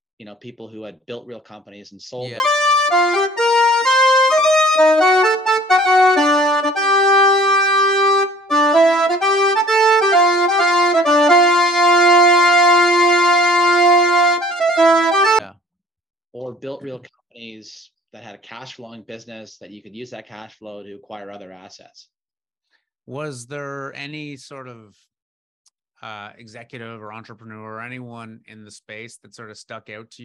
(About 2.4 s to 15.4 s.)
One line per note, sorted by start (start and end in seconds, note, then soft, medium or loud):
2.44 2.88 D5 medium
2.44 2.88 D6 medium
2.91 3.13 F4 medium
2.91 3.15 F5 medium
3.13 3.26 G4 medium
3.13 3.24 G5 medium
3.37 3.81 A#4 medium
3.37 3.85 A#5 medium
3.85 4.28 C5 medium
3.85 4.32 C6 medium
4.30 4.38 D#5 medium
4.30 4.38 D#6 medium
4.37 4.44 D6 medium
4.43 4.75 D#5 medium
4.43 4.77 D#6 medium
4.77 5.00 D#4 medium
4.77 4.99 D#5 medium
5.00 5.22 F#4 medium
5.00 5.22 F#5 medium
5.23 5.34 A4 medium
5.23 5.34 A5 medium
5.46 5.58 A4 medium
5.46 5.57 A5 medium
5.70 5.77 F#4 medium
5.70 5.76 F#5 medium
5.78 5.84 G5 medium
5.85 6.15 F#4 medium
5.85 6.14 F#5 medium
6.16 6.60 D4 medium
6.16 6.59 D5 medium
6.63 6.69 D4 medium
6.63 6.68 D5 medium
6.76 8.23 G4 medium
6.76 8.23 G5 medium
8.50 8.72 D4 medium
8.50 8.74 D5 medium
8.73 9.06 E4 medium
8.73 9.06 E5 medium
9.09 9.15 F4 medium
9.09 9.14 F5 medium
9.21 9.53 G4 medium
9.21 9.53 G5 medium
9.56 9.61 A4 medium
9.56 9.61 A5 medium
9.67 10.00 A4 medium
9.67 9.99 A5 medium
10.01 10.13 G4 medium
10.01 10.13 G5 medium
10.12 10.46 F4 medium
10.12 10.45 F5 medium
10.48 10.59 G4 medium
10.48 10.59 G5 medium
10.59 10.92 F4 medium
10.59 10.91 F5 medium
10.94 11.00 E4 medium
10.94 10.99 E5 medium
11.05 11.28 D4 medium
11.05 11.27 D5 medium
11.29 14.37 F4 medium
11.29 14.36 F5 loud
14.41 14.50 G5 medium
14.50 14.59 F5 medium
14.60 14.68 E5 medium
14.69 14.77 F5 medium
14.77 15.10 E4 medium
14.77 15.09 E5 medium
15.11 15.23 G4 medium
15.11 15.22 G5 medium
15.24 15.39 A4 medium
15.24 15.39 A5 medium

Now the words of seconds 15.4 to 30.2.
them or built real mm-hmm. companies that had a cash flowing business that you could use that cash flow to acquire other assets. Was there any sort of uh, executive or entrepreneur or anyone in the space that sort of stuck out to